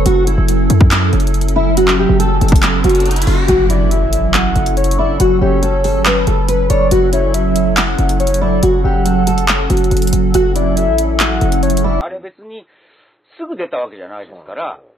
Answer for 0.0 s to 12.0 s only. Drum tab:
HH |x-----------x-----------x-----------x-----------x-----------x---x---x---x---x---x---------------|x-----------------------x-----------x---x---x---x-----------x--x--x--x--x--x--x--x--o-----------|x-----------x-----------x-----------x-----------x-----------x-----x-----x---x---x---------------|x-----------------------x-----------o-----------x-----------x-----------x-----------x-----------|
CP |------------------------------------------------x-----------------------------------------------|------x-----------------------------------------x-----------------------------------------------|------------------------------------------------x-----------------------------------------------|------------------------------------------------x-----------------------------------------------|
BD |------------------------------------------o-----------------------------------------------------|------------------------------------------o-----------------------------------------------------|------------------------------------------------------------------------------------------------|------------------------------------------------------------------------------------------------|

HH |x-----------x-----------x-----------x-----------x-----------x-----x-----x---x---x---------------|x-----------------------x-----------x-----x-----x-----------x---x---x---x--x--x--x--x-----------|x-----------x-----------x-----------x-----------x-----------x-----x-----x---x---x---------------|
CP |------------------------------------------------x-----------------------------------------------|------------------------------------------------x-----------------------------------------------|------------------------------------------------x-----------------------------------------------|
BD |------------------------------------------------------------------------------------------------|------------------------------------------------------------------------------------------------|------------------------------------------------------------------------------------------------|